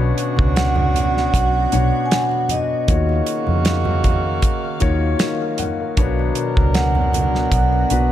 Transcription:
Already playing: fingered electric bass B1, grand piano B2 B3 D4 F#4 C#5, ambient pad B3 F#4, horn section C#4 D4 F#4
0.18 closed hi-hat
0.37 fingered electric bass C#2, kick, high conga
0.56 vibraphone F#5, snare, closed hi-hat, muted conga, high conga
0.76 muted conga, high conga, low conga
0.94 closed hi-hat, high conga, low conga
1.17 snare
1.34 fingered electric bass B1, vibraphone F#5, kick, closed hi-hat
1.54 muted conga
1.72 fingered electric bass B1, grand piano B2 B3 D4 F#4 C#5, closed hi-hat, high conga
2.06 vibraphone G#5
2.11 vibraphone F#5, snare, closed hi-hat, muted conga
2.31 muted conga
2.49 vibraphone D#5, closed hi-hat, low conga
2.88 fingered electric bass D#2, horn section C#3 A#3 F#4, grand piano D#3 A#3 F4 F#4 C#5, ambient pad D#3 F5, kick, closed hi-hat
3.09 muted conga
3.26 closed hi-hat
3.47 fingered electric bass F2, high conga
3.65 snare, closed hi-hat, high conga
3.85 high conga, low conga
4.04 kick, closed hi-hat, high conga, low conga
4.42 kick, closed hi-hat, muted conga
4.80 fingered electric bass D#2, grand piano D#3 A#3 F4 F#4 C#5, kick, closed hi-hat, high conga
5.19 grand piano A#4 D#5, snare, closed hi-hat, muted conga
5.42 grand piano A#4 F5
5.58 grand piano C#5 F#5, closed hi-hat, low conga
5.80 grand piano A#4 F5
5.97 fingered electric bass B1, grand piano B2 B3 D4 F#4 C#5, horn section F#3 D4 A#4, ambient pad B3 F#4, kick, closed hi-hat
6.19 muted conga
6.35 closed hi-hat
6.57 fingered electric bass C#2, kick, high conga
6.74 vibraphone F#5, snare, closed hi-hat, muted conga, high conga
6.95 high conga, low conga
7.13 closed hi-hat, high conga, low conga
7.35 snare
7.51 fingered electric bass B1, vibraphone F#5, kick, closed hi-hat
7.73 muted conga
7.90 fingered electric bass B1, grand piano B2 B3 D4 F#4 B4, closed hi-hat, high conga

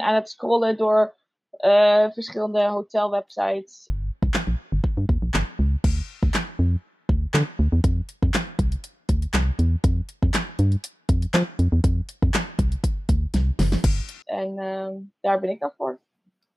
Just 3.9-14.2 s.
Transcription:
Already playing: fm bass G1
4.22 fm bass C2, kick
4.34 snare, clap
4.47 fm bass A#1
4.72 fm bass G1
4.84 kick
4.97 fm bass G2
5.09 fm bass D#2, kick
5.22 fm bass A#1
5.34 fm bass G1, snare, clap
5.59 fm bass C#2
5.84 fm bass D2, kick, crash
6.23 fm bass D2, kick
6.34 snare, clap
6.59 fm bass F2
7.09 fm bass D2, kick
7.34 fm bass D3, snare, clap
7.59 fm bass D2
7.72 fm bass E2
7.84 fm bass F2, kick, closed hi-hat
8.09 closed hi-hat
8.23 fm bass F2, kick
8.34 snare, clap, closed hi-hat
8.59 fm bass C2, kick, closed hi-hat
8.72 closed hi-hat
8.84 closed hi-hat
9.09 fm bass D2, kick, closed hi-hat
9.22 closed hi-hat
9.34 fm bass C2, snare, clap, closed hi-hat
9.59 fm bass E2, closed hi-hat
9.84 fm bass F2, kick, closed hi-hat
10.09 closed hi-hat
10.22 fm bass F2, kick
10.34 snare, clap, closed hi-hat
10.59 fm bass G2, closed hi-hat
10.72 closed hi-hat
10.84 closed hi-hat
11.09 fm bass F2, kick, closed hi-hat
11.22 closed hi-hat
11.34 fm bass F3, snare, clap, closed hi-hat
11.59 fm bass F2, closed hi-hat
11.72 fm bass E2
11.84 fm bass F2, kick, closed hi-hat
12.09 closed hi-hat
12.22 fm bass F2, kick
12.34 snare, clap, closed hi-hat
12.59 fm bass C2, kick, closed hi-hat
12.72 closed hi-hat
12.84 kick, closed hi-hat
13.09 fm bass D2, kick, closed hi-hat
13.34 fm bass C2, snare, closed hi-hat
13.59 fm bass F#1, snare, open hi-hat
13.72 snare
13.84 fm bass G1, kick, closed hi-hat, crash
14.09 closed hi-hat

